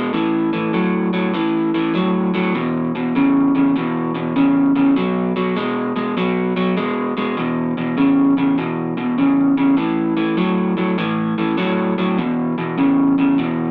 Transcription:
Already playing: B2 G#3
0.13 A2 E3
0.53 A2 E3
0.73 A2 F#3
1.13 A2 F#3
1.34 A2 E3
1.74 A2 E3
1.94 A2 F#3
2.34 A2 F#3
2.54 E2 B2
2.95 E2 B2
3.15 E2 C#3
3.55 E2 C#3
3.76 E2 B2
4.15 E2 B2
4.36 E2 C#3
4.76 E2 C#3
4.96 B2 F#3
5.36 B2 F#3
5.56 B2 G#3
5.96 B2 G#3
6.17 B2 F#3
6.56 B2 F#3
6.77 B2 G#3
7.17 B2 G#3
7.37 E2 B2
7.77 E2 B2
7.97 E2 C#3
8.37 E2 C#3
8.58 E2 B2
8.97 E2 B2
9.18 E2 C#3
9.57 E2 C#3
9.77 A2 E3
10.17 A2 E3
10.37 A2 F#3
10.77 A2 F#3
10.98 A2 E3
11.38 A2 E3
11.57 A2 F#3
11.98 A2 F#3
12.18 E2 B2
12.58 E2 B2
12.78 E2 C#3
13.18 E2 C#3
13.38 E2 B2

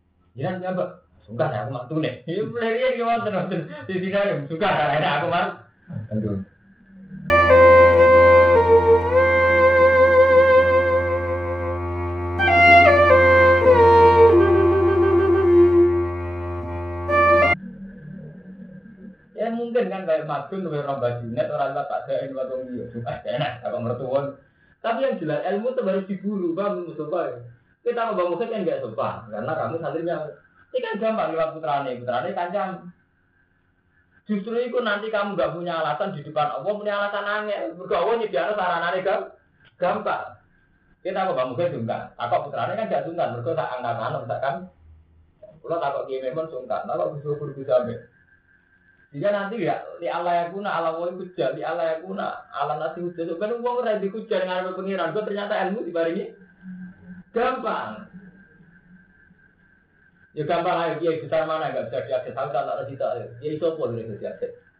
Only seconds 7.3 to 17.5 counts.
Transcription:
Already playing: F2 D5
7.50 C5
7.96 C5
8.55 A#4
9.01 C5
10.58 F2
12.39 G5
12.47 F5
12.87 D5
13.10 C5
13.64 A#4
14.31 F4
14.39 G4
14.48 F4
14.54 G4
14.63 F4
14.71 G4
14.80 F4
14.87 G4
14.95 F4
15.02 G4
15.11 F4
15.18 G4
15.27 F4
15.34 G4
15.41 F4
16.67 F2
17.10 D5
17.42 F5

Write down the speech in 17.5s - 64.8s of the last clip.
Ya mungkin kan kayak madun, kayak orang bajunet, orang tak ada yang buat orang dia. Sungkan enak, aku mertuan. Tapi yang jelas ilmu itu harus diburu, bang Mustafa. Kita mau bangun kan nggak sopan, karena kamu santrinya. Ini kan gampang lewat putrane, putrane kancam. Justru itu nanti kamu nggak punya alasan di depan Allah, punya alasan angin. Bergawa nyediakan saranane kan gampang. Kita mau bangun kan sungkan. Aku putrane kan gak sungkan, mereka tak angkat misalkan. Kalau takut dia memang sungkan, kalau bisa berbisa jika nanti ya di Allah yang guna, Allah mau kuja, di Allah yang guna, Allah nasi kuja. Sebenarnya uang udah dikuja dengan pengiran, gue ternyata ilmu di ini gampang. Ya gampang aja, dia besar mana gak bisa diakses, tahu tak ada cita, ya itu pun bisa diakses.